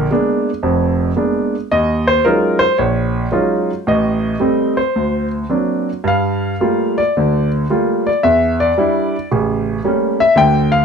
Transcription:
grand piano
0.11 G#3 A#3 B3 D4
0.63 F1 F2
1.17 G#3 A#3 B3 D4
1.72 D#2 D#5
2.08 C5
2.25 F#3 G#3 C#4 D#4 F4 A#4
2.59 C5
2.78 A#1 C#5
3.32 F#3 G#3 C#4 D#4 F4
3.87 A1 A2 D#5
4.40 G3 A3 C4
4.77 C5
4.96 D2
5.49 F#3 A#3 C4 D4
6.04 G2 F5
6.60 G3 A3 A#3 F4
6.98 D5
7.17 D2 D3
7.70 G3 A3 A#3 F4
8.07 D5
8.23 E2 E5
8.60 D5
8.78 G3 D4 E4
9.31 A1 C#3
9.84 G3 A3 A#3 C#4
10.20 E5
10.36 D2 D3 G5
10.72 F5

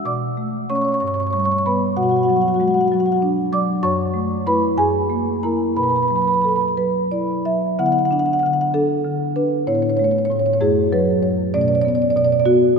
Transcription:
marimba
0.05 B2 D5 D6
0.37 A3
0.70 A3 C#4 C#5 C#6
0.75 C#5 C#6
0.82 C#5 C#6
0.88 C#6
0.92 C#5 C#6
1.00 G2 C#5 C#6
1.07 C#5 C#6
1.14 C#5 C#6
1.20 C#5 C#6
1.27 C#5 C#6
1.33 G3 C#5 C#6
1.40 C#6
1.44 C#5 C#6
1.51 C#5 C#6
1.58 C#6
1.66 G3 B3 B4 B5
1.97 B2 F#4 F#5
2.03 F#4 F#5
2.09 F#4 F#5
2.16 F#4 F#5
2.23 F#4 F#5
2.28 F#3 F#5
2.33 F#4 F#5
2.41 F#4 F#5
2.48 F#4 F#5
2.54 F#4 F#5
2.60 G#3 F#4 F#5
2.68 F#4 F#5
2.74 F#4 F#5
2.81 F#5
2.85 F#4 F#5
2.92 F#3 F#4 F#5
2.99 F#4 F#5
3.06 F#4 F#5
3.12 F#4 F#5
3.22 D4
3.53 F#3 D5 D6
3.83 F#2 C#5 C#6
4.14 A3
4.47 A3 E4 B4 B5
4.78 F#2 G#4 G#5
5.10 A#3
5.43 A#3 E4 A#4 A#5
5.76 B2 B4 B5
5.83 B4 B5
5.89 B4 B5
5.96 B4 B5
6.03 B4 B5
6.08 F#3 B4 B5
6.16 B4 B5
6.22 B4 B5
6.27 B4 B5
6.34 B5
6.38 B4 B5
6.44 A4 B4
6.49 B4 B5
6.56 B4 B5
6.61 B5
6.66 B4 B5
6.77 F#3 B4
7.11 E4 D5
7.45 F#3 E5
7.79 D3 B3 E4 F#5
7.86 F#5
7.92 F#5
7.99 F#5
8.05 F#5
8.11 D4 F#5
8.19 F#5
8.26 F#5
8.33 F#5
8.39 D3 F#5
8.46 F#5
8.53 F#5
8.61 F#5
8.74 D4 A4
9.05 D3
9.36 D4 B4
9.67 A2 B3 E4 C#5
9.75 C#5
9.82 C#5
9.90 C#5
9.97 A3 C#5
10.04 C#5
10.11 C#5
10.18 C#5
10.25 C#5
10.30 A2 C#5
10.39 C#5
10.46 C#5
10.53 C#5
10.61 F#2 A3 E4 G#4
10.92 F#3 B4
11.22 F#2 C#5
11.54 B2 A3 C#4 D5
11.61 D5
11.68 D5
11.75 D5
11.81 B3 D5
11.88 D5
11.95 D5
12.02 D5
12.10 D5
12.16 B2 D5
12.25 D5
12.32 D5
12.40 D5
12.45 B3 F#4

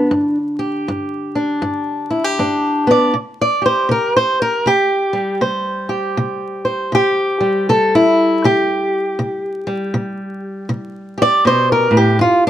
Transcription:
steel-string acoustic guitar
Already playing: D3 D4
0.11 G2
0.59 G4
0.88 G2
1.35 D4
1.62 G2
2.10 E4
2.24 G4
2.39 G2 D4
2.87 B3 D5
3.14 C3
3.41 D5
3.62 G4 C5
3.89 C3 A#4
4.17 C5
4.42 A#4
4.66 C3 G4
5.13 G3
5.41 C3 C5
5.89 G4
6.17 C3
6.65 C5
6.92 C3 G4
7.41 G3
7.69 C3 A4
7.95 E4
8.44 C3 G4
9.19 C3
9.67 G3
9.94 C3
10.69 C3
11.18 G4
11.22 D5
11.45 B2 C5
11.72 A#4
11.91 A2
11.97 G4
12.19 G2 F4

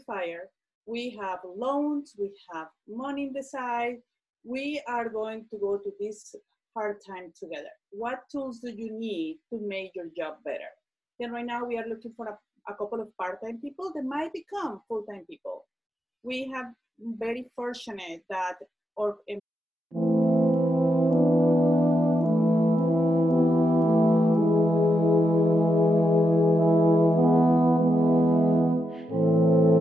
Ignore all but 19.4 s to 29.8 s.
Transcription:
french horn
19.94 E3 A3 C4 E4
20.53 C4
21.10 B3 D4 E4
22.23 A3 E4
22.78 C4
23.30 B3 G4
23.83 A3
24.36 E3 G#3 G#4
25.46 G#4
26.57 E4
27.16 B3
27.76 G#3 B3 E4
29.10 A2 E3 C4 A4

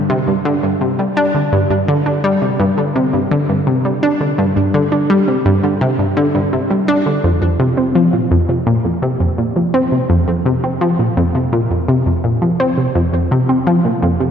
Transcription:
synth arpeggio sound
0.10 C3
0.28 G2
0.45 D3
0.63 G2
0.81 C3
0.99 G3
1.17 D4
1.35 D3
1.52 G2
1.70 G2
1.88 D3
2.06 D4
2.24 G3
2.42 C3
2.60 G2
2.78 D3
2.95 C3
3.14 G2
3.31 D3
3.49 G2
3.67 C3
3.85 G3
4.03 D4
4.21 D3
4.38 G2
4.56 G2
4.74 D3
4.92 D4
5.10 G3
5.28 C3
5.45 G2
5.63 D3
5.81 C3
5.99 G2
6.17 D3
6.35 G2
6.53 C3
6.70 G3
6.88 D4
7.06 D3
7.24 F2
7.42 F2
7.60 C3
7.77 C4
7.95 F3
8.13 A#2
8.31 F2
8.49 C3
8.67 A#2
8.85 F2
9.02 C3
9.20 F2
9.38 A#2
9.56 F3
9.74 C4
9.92 C3
10.10 F2
10.28 F2
10.46 C3
10.64 C4
10.81 F3
10.99 A#2
11.17 F2
11.35 C3
11.53 A#2
11.71 F2
11.88 C3
12.06 F2
12.24 A#2
12.42 F3
12.60 C4
12.78 C3
12.95 F2
13.13 F2
13.31 C3
13.49 C4
13.67 F3
13.85 A#2
14.03 F2
14.20 C3

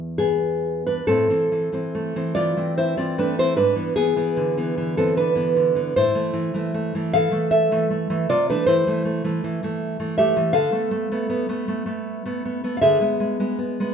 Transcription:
nylon-string guitar
Already playing: E2 E3 B3 G#4
0.18 B3 G#4
0.86 D4 B4
1.07 A2 C4 A4
1.30 E3 C4
1.52 E3
1.72 E3 C4
1.95 A3
2.16 E3 C4
2.35 E3 F4 D5
2.57 E3 C4
2.78 E4 C5
2.97 E3 C4 F4 D5
3.18 A3 D4 B4
3.39 E3 C4 E4 C5
3.56 G#2 D4 B4
3.75 E3 B3
3.96 E3 B3 G#4
4.16 E3 B3
4.37 D3
4.57 E3 B3
4.78 E3
4.97 E3 B3 C4 A4
5.17 D4 B4
5.35 E3 B3
5.56 D3
5.75 E3 B3
5.96 A2 E4 C5
6.15 E3 A3
6.33 E3
6.54 E3 A3
6.74 A3
6.95 E3 A3
7.13 E3 A4 F5
7.31 E3 A3
7.51 A4 E5
7.72 E3 A3
7.90 A3
8.10 E3 A3
8.29 C3 F4 D5
8.49 E3 A3 D4 B4
8.66 E3 E4 C5
8.87 E3 A3
9.05 A3
9.24 E3 A3
9.44 E3
9.63 E3 A3
10.00 E3 A3
10.18 A3 G4 E5
10.37 E3 A3
10.53 D3 A4 F5
10.72 A3 B3
10.91 A3
11.12 A3 B3
11.29 B3
11.49 A3 B3
11.68 A3
11.86 A3 B3
12.25 A3 B3
12.45 B3
12.64 A3 B3
12.77 F5
12.81 D3 G#4 E5
13.01 G#3 B3
13.20 G#3
13.40 G#3 B3
13.59 B3
13.80 G#3 B3

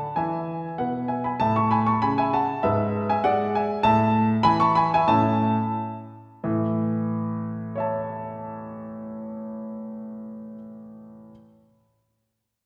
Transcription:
grand piano
Already playing: F#5 A5
0.16 E3 E5 G#5
0.78 B2 B4 F#5
1.08 E5 G#5
1.24 G#5 B5
1.40 A2 E5 A5
1.56 A5 C#6
1.71 G#5 B5
1.86 A5 C#6
2.02 C#3 G#5 B5
2.18 E5 G#5
2.33 F#5 A5
2.63 G#2 B4 E5
3.09 E5 G#5
3.24 G#3 D5 F#5
3.55 E5 G#5
3.83 A2 E5 A5
4.43 E3 G#5 B5
4.60 A5 C#6
4.75 G#5 B5
4.94 E5 G#5
5.08 A2 C#4 E4 E5 A5
6.44 A2 E3
7.75 C#5 E5
7.80 A5

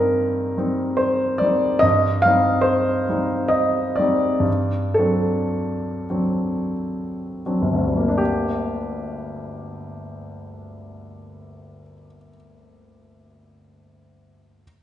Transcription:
grand piano
Already playing: G2 G3 C4 D#4 A#4 D#5
0.57 G3 C4 D#4
0.97 C5
1.38 G3 C4 D5
1.42 D#4
1.79 G2 D#5
2.22 G3 F5
2.26 C4 D#4
2.61 C5
3.09 G3 C4 D#4
3.48 D#5
3.96 G3 C4 D5
4.00 D#4
4.40 G2
4.94 A4
4.99 F#3 C4 D4
6.10 F#3 C4 D4
7.46 F#3 C4 D4
7.62 G1
7.73 D2
7.85 G3
7.97 A#3
8.09 D4
8.18 G4

